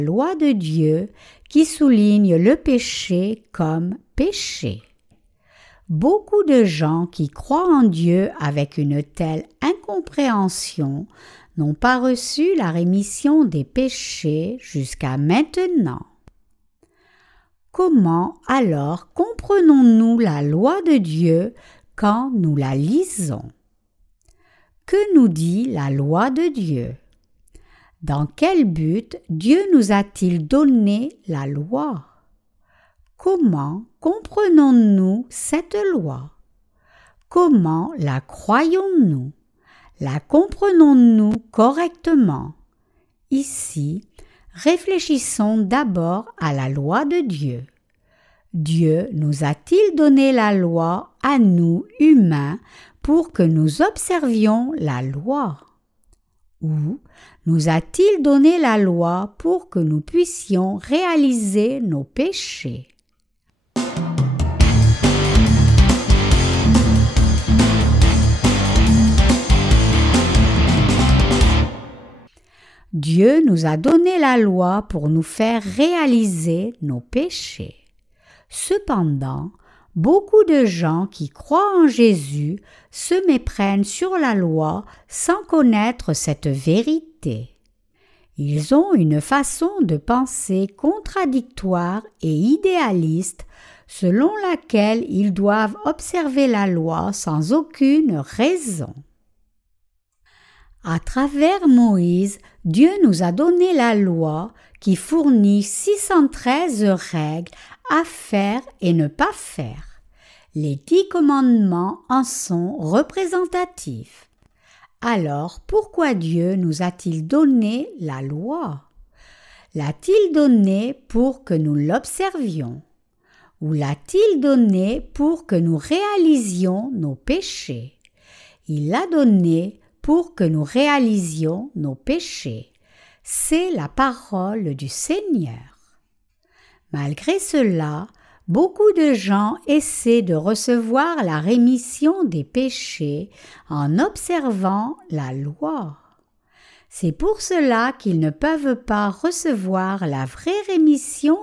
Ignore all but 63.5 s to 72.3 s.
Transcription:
63.76 snare
63.97 high tom
64.18 mid tom
64.40 floor tom
64.60 D1 D2 A2, kick, crash
64.71 D1 D2 A2
64.82 crash
65.03 G1 G2 D3 G3, snare, crash
65.24 crash
65.35 D1 D2 A2, kick
65.46 D1 D2 A2, crash
65.56 D1 D2 A2
65.68 crash
65.78 C2 C3 G3, kick
65.88 muted picked electric bass stroke, muted distorted electric guitar stroke, snare, crash
66.08 G1 G2 D3 G3, kick, crash
66.30 F1 F2 C3 F3, kick, crash
66.53 crash
66.62 D1 D2 A2
66.74 snare, crash
66.84 D1 D2 A2
66.95 crash
67.16 D1 D2 A2, kick, crash
67.38 crash
67.48 D1 D2 A2
67.58 A1 A2 E3 A3, snare, crash
67.80 D1 D2 A2, crash
68.00 D1 D2 A2, kick, crash
68.12 D1 D2 A2
68.23 crash
68.43 G1 G2 D3 G3, snare, crash
68.65 crash
68.75 D1 D2 A2, kick
68.86 D1 D2 A2, crash
68.97 D1 D2 A2
69.07 crash
69.18 C2 C3 G3, kick
69.28 muted distorted electric guitar stroke, muted picked electric bass stroke, snare, crash
69.49 G1 G2 D3 G3, kick, crash
69.71 A1 A2 E3 A3, kick, crash
69.91 D1 D2 A2 D3, crash
70.13 F1 F2 C3 F3, snare, crash
70.34 D1 D2 A2, kick, crash
70.44 A1 A2 E3
70.55 D1 D2 A2, high tom
70.66 F1 F2 C3, snare
70.76 G#1 G#2 D#3, mid tom
70.87 G1 G2 D3, snare
70.97 C2 C3 G3 C4, snare
71.09 kick
71.19 G1 G2 D3 G3, kick
71.31 snare
71.40 D1 D2 A2 D3, kick, crash

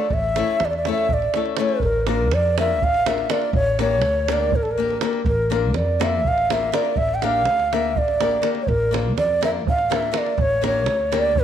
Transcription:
Already playing: D5
0.10 A1 E5, davul low
0.24 davul high
0.36 A3 C#4 E4 A4, davul high
0.48 davul high
0.60 E2, davul high
0.65 D5
0.69 D5, davul high
0.77 D5
0.85 A3 C#4 E4 A4, davul high
0.91 E5
0.98 davul high
1.09 A1, davul low
1.13 D5
1.22 davul high
1.34 A3 C#4 E4 A4, davul high
1.46 davul high
1.57 A3 C#4 E4 A4 C#5, davul high
1.69 davul high
1.80 A1 A#4, davul low
2.07 A#3 D4 F4 A#4, davul high
2.31 F2 D5, davul high
2.58 A#3 D4 F4 A#4 E5, davul high
2.81 A1 F5, davul low
2.94 davul high
3.06 A#3 D4 F4 A#4 E5, davul high
3.18 davul high
3.29 A#3 D4 F4 A#4 D5, davul high
3.42 davul high
3.53 A1 C#5, davul low
3.79 A#3 D4 G4 A#4 C#5, davul high
4.02 D2, davul high
4.28 A#3 D4 G4 A#4, davul high
4.33 D5
4.52 A1 A#4, davul low
4.63 A4, davul high
4.71 A#4
4.78 A#3 D4 G4 A#4
4.90 davul high
5.01 A#3 D4 G4 A#4, davul high
5.13 davul high
5.25 A1 A#4, davul low
5.50 A#3 D4 F4 A#4, davul high
5.74 F2 D5, davul high
6.00 A#3 D4 F4 A#4 E5, davul high
6.25 A1 F5, davul low
6.38 davul high
6.50 A#3 D4 F4 A#4 E5, davul high
6.63 davul high
6.72 A#3 D4 F4 A#4 D5, davul high
6.85 davul high
6.96 A1 E5, davul low
7.09 davul high
7.14 G5
7.22 A#3 D4 G4 A#4 F5, davul high
7.45 D2, davul high
7.60 davul high
7.73 A#3 D4 G4 A#4 E5, davul high
7.96 A1 D5, davul low
8.08 davul high
8.21 A#3 D4 G4 A#4, davul high
8.31 davul high
8.42 A#3 D4 G4 A#4, davul high
8.55 davul high
8.62 C#5
8.67 A1 A#4, davul low
8.91 A#3 D4 F4 A#4, davul high
9.17 F2 D5, davul high
9.41 A#3 D4 F4 A#4 E5, davul high
9.67 A1 F5, davul low
9.78 davul high
9.90 A#3 D4 F4 A#4, davul high
9.95 E5
10.02 davul high
10.12 A#3 D4 F4 A#4, davul high
10.18 D5
10.26 davul high
10.38 A1 C#5, davul low
10.62 A#3 D4 G4 A#4, davul high
10.67 C#5
10.86 D2, davul high
11.12 A#3 D4 G4 A#4, davul high
11.19 D5
11.36 A1, davul low

